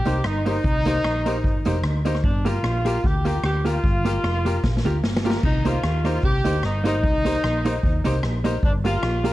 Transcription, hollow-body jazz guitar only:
0.06 A#3 D#4 G4
0.46 A#3 D#4 G4
0.86 A#3 D#4 G4
1.04 muted hollow-body jazz guitar stroke
1.26 A#3 D#4 G4
1.66 A#3 D#4 G4
2.05 A#3 D#4 G4
2.45 A#3 F4 G4
2.63 muted hollow-body jazz guitar stroke
2.85 A#3 F4 G4
3.25 A#3 F4 G4
3.65 A#3 F4 G4
4.05 A#3 F4 G4
4.23 muted hollow-body jazz guitar stroke
4.45 A#3 F4 G4
4.85 A#3 F4 G4
5.25 A#3 F4 G4
5.65 A#3 D#4 G4
5.83 muted hollow-body jazz guitar stroke
6.04 A#3 D#4 G4
6.44 A#3 D#4 G4
6.84 A#3 D#4 G4
7.25 A#3 D#4 G4
7.44 muted hollow-body jazz guitar stroke
7.65 A#3 D#4 G4
8.04 A#3 D#4 G4
8.44 A#3 D#4 G4
8.85 A#3 F4 G4
9.03 muted hollow-body jazz guitar stroke
9.24 A#3 F4 G4

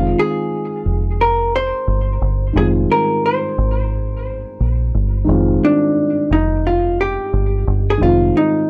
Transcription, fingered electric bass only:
Already playing: F1
0.86 F1
1.88 G1
2.21 G1
2.56 F1
3.58 G#1
4.60 A#1
4.95 G1
5.28 F1
6.31 F1
7.33 G1
7.67 G1
8.01 F1

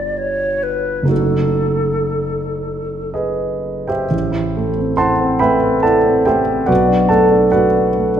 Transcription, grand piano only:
Already playing: G1 G3 D4 F#4 B4
1.02 F#1 A3 D#4 F#4
1.08 A4
3.14 G#4 B4 D#5
3.87 G4 C5 E5 G5
4.11 A1
4.32 E4
4.56 A3
4.78 C4
4.97 E4 C5 F#5 A5 C6
5.21 C4
5.39 A3 B4 E5 G5 B5
5.64 C4
5.83 E4 A4 D5 F#5 A5
6.06 C4
6.25 A3 G4 C5 E5 G5
6.50 C4
6.66 B1 F#4 B4 D5 F#5
6.88 D4
7.09 A3 A4 D5 F#5 A5
7.32 D4
7.52 A3 F#4 B4 D5 F#5
7.75 D4
7.96 A3

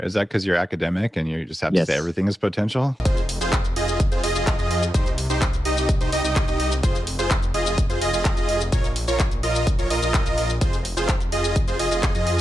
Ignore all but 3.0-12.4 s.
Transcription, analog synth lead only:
3.05 C5
3.41 C5
3.76 D#5
4.12 C5
4.24 D#5
4.35 D#5
4.59 D#5
4.94 C5
5.30 C5
5.65 D#5
6.01 C5
6.13 D#5
6.24 D#5
6.48 D#5
6.83 C5
7.19 C5
7.54 D#5
7.90 C5
8.02 D#5
8.13 D#5
8.37 D#5
8.72 C#5
9.08 C#5
9.43 D#5
9.79 C#5
9.90 D#5
10.02 D#5
10.26 D#5
10.61 C5
10.97 C5
11.32 D#5
11.68 C5
11.79 D#5
11.91 D#5
12.15 D#5

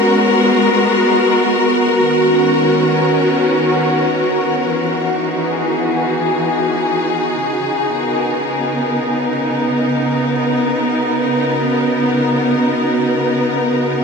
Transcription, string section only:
Already playing: G#3 B3 C#4 F#4 A#4
2.06 D#3
2.24 C#4
4.71 E3
4.90 D#4
5.42 G#4
7.43 C#3
7.87 B3
7.93 A#4

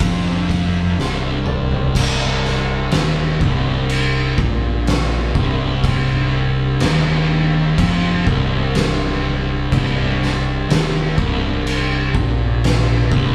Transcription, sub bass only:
0.00 F1
0.98 C1
1.95 C1
2.93 D#1
3.41 C1
4.38 A#1
5.35 C1
6.82 D#1
7.78 F1
8.27 C1
9.73 C1
10.70 D#1
11.18 C1
12.15 A#1
13.12 C1

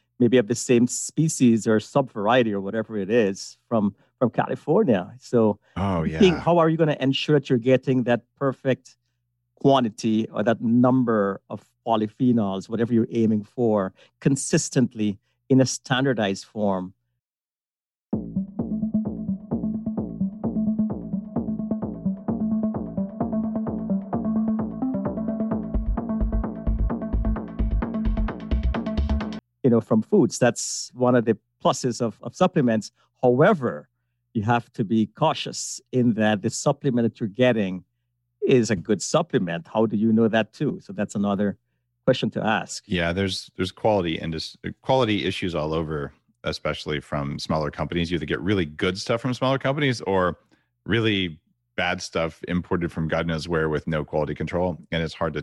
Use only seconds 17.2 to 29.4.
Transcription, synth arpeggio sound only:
18.13 A3
18.36 G3
18.59 A#3
18.71 A3
18.82 A3
18.94 A3
19.05 A3
19.28 G3
19.51 A#3
19.63 A3
19.74 A3
19.86 A3
19.97 A3
20.20 G3
20.44 A#3
20.56 A3
20.67 A3
20.79 A3
20.90 A3
21.13 G3
21.36 A#3
21.48 A3
21.59 A3
21.71 A3
21.82 A3
22.05 G3
22.28 A#3
22.40 A3
22.51 A3
22.63 A3
22.74 A3
22.97 G3
23.20 A#3
23.32 A3
23.44 A3
23.55 A3
23.67 A3
23.90 G3
24.13 A#3
24.25 A3
24.36 A3
24.48 A3
24.59 A3
24.82 C4
24.94 G3
25.05 G3
25.17 A3
25.28 A3
25.40 A3
25.51 A3
25.74 A3
25.97 A#3
26.09 A3
26.20 A3
26.32 A3
26.44 A3
26.67 A3
26.90 A#3
27.02 A3
27.13 A3
27.25 A3
27.36 A3
27.59 A3
27.82 A#3
27.94 A3
28.05 A3
28.17 A3
28.28 A3
28.51 A3
28.74 A#3
28.86 A3
28.97 A3
29.09 A3
29.20 A3

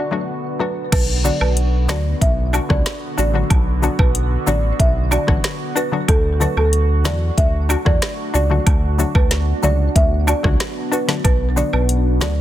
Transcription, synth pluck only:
0.11 F#3 A3 D4 F#4
0.59 F#3 A3 D4 F#4
1.24 D3 F#3 B3 D4 F#4
1.89 D3 F#3 B3 D4 F#4
2.53 D4 F#4
2.69 D3 F#3 B3 D4 F#4
3.18 D4 F#4
3.34 D3 F#3 B3 D4 F#4
3.82 D3 F#3 B3 D4 F#4
4.47 D3 F#3 B3 D4 F#4
5.11 D4 F#4
5.27 D3 F#3 B3 D4 F#4
5.76 D4 F#4
5.92 D3 F#3 B3 D4 F#4
6.40 D3 F#3 A3 D4 F#4
7.05 D3 F#3 A3 D4 F#4
7.69 D4 F#4
7.85 D3 F#3 A3 D4 F#4
8.34 D4 F#4
8.50 D3 F#3 A3 D4 F#4
8.98 D3 F#3 A3 D4 F#4
9.63 D3 F#3 A3 D4 F#4
10.27 D4 F#4
10.43 D3 F#3 A3 D4 F#4
10.92 D4 F#4
11.08 D3 F#3 A3 D4 F#4
11.56 D3 F#3 B3 D4 F#4
12.21 D3 F#3 B3 D4 F#4

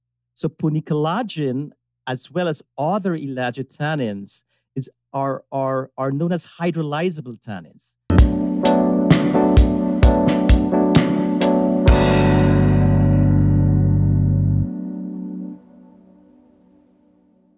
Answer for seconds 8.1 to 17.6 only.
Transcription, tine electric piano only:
Already playing: F#3 A3 B3 D4
8.63 F#3 A3 B3 D4
9.34 F#3 A3 B3 D4
10.02 F#3 A3 B3 D4
10.72 F#3 A3 B3 D4
11.41 F#3 A3 B3 D4
11.86 F#3 A3 B3
11.90 D4

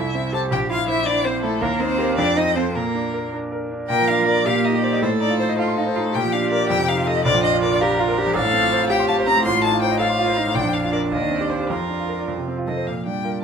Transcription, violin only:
Already playing: E5
0.34 A5
0.52 G5
0.70 F5
0.89 E5
1.06 D5
1.25 C5
1.43 A4
1.61 A#4
1.80 C5
2.17 D5
2.37 D#5
2.55 C5
2.75 A#4
3.89 G5
4.08 F5
4.27 D5
4.46 F5
4.64 D#5
4.83 D5
5.02 C5
5.21 D5
5.39 C5
5.58 A4
6.14 G5
6.33 F5
6.51 D5
6.69 G5
6.88 F5
7.07 D#5
7.25 D5
7.43 D#5
7.62 D5
7.81 A#4
8.35 F5
8.90 G5
9.08 A5
9.26 A#5
9.45 C6
9.64 A5
9.82 G5
10.00 F5
10.55 G5
10.73 F5
10.93 D5
11.12 D#5
11.50 C5
11.69 A#4
12.67 D#5
12.87 F5
13.06 G5

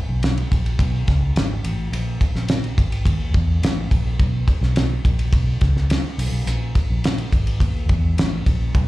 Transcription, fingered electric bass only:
0.09 B1
0.52 A#1
0.79 B1
1.08 C#2
1.36 G#1
1.64 A1
1.92 A#1
2.35 A#1
2.78 G#1
3.06 D#2
3.34 E2
3.63 A1
3.91 A#1
4.19 B1
4.61 B1
5.05 A#1
5.33 B1
5.62 C#2
6.18 B1
6.32 B1
6.46 A#1
6.90 A#1
7.32 G#1
7.61 D#2
7.89 E2
8.17 A1
8.46 A#1
8.75 B1

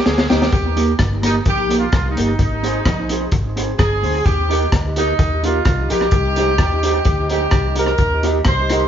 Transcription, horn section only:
0.05 G#4
0.29 G4
0.52 G4
1.26 D#4
1.48 G4
1.79 F4
2.11 D#4
2.42 D#4
3.79 G#4
4.26 G4
4.98 D#4
5.45 F4
5.91 G4
7.31 G4
7.78 A#4
8.48 C5

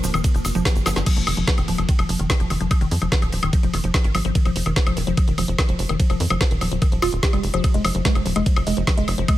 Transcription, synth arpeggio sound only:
0.04 F3
0.14 D#3
0.24 F3
0.35 F3
0.55 F3
0.65 G4
0.86 F3
0.96 F3
1.06 F3
1.17 F3
1.27 D#3
1.37 F3
1.48 F3
1.58 D#3
1.68 F3
1.78 F3
1.89 D#3
1.99 F3
2.09 F3
2.19 D#3
2.30 F3
2.40 F3
2.50 D#3
2.61 F3
2.71 F3
2.81 D#3
2.91 F3
3.02 F3
3.12 D#3
3.22 F3
3.32 F3
3.43 D#3
3.53 F3
3.63 F3
3.74 D#3
3.84 F3
3.94 F3
4.04 D#3
4.15 F3
4.25 F3
4.35 D#3
4.45 F3
4.56 F3
4.66 D#3
4.76 F3
4.87 F3
4.97 D#3
5.07 F3
5.17 F3
5.28 D#3
5.38 F3
5.48 F3
5.58 D#3
5.69 F3
5.79 F3
5.89 D#3
6.00 F3
6.10 F3
6.20 D#3
6.30 F3
6.41 F3
6.51 D#3
6.61 F3
6.71 F3
6.82 D#3
6.92 F3
7.02 F4
7.23 G4
7.33 G3
7.54 F3
7.64 F3
7.74 G#3
7.85 F3
7.95 F3
8.05 G#3
8.15 F3
8.26 F3
8.36 G#3
8.46 F3
8.56 F3
8.67 G#3
8.77 F3
8.87 F3
8.97 G#3
9.08 F3
9.18 F3
9.28 G#3

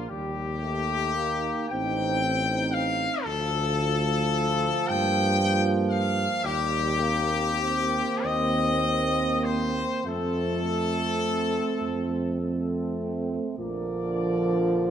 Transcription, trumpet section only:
0.09 G4
1.68 G5
2.72 F5
3.23 A4
4.88 G5
5.91 F5
6.44 G4
8.23 D#5
9.44 C5
10.06 A4
13.58 D5

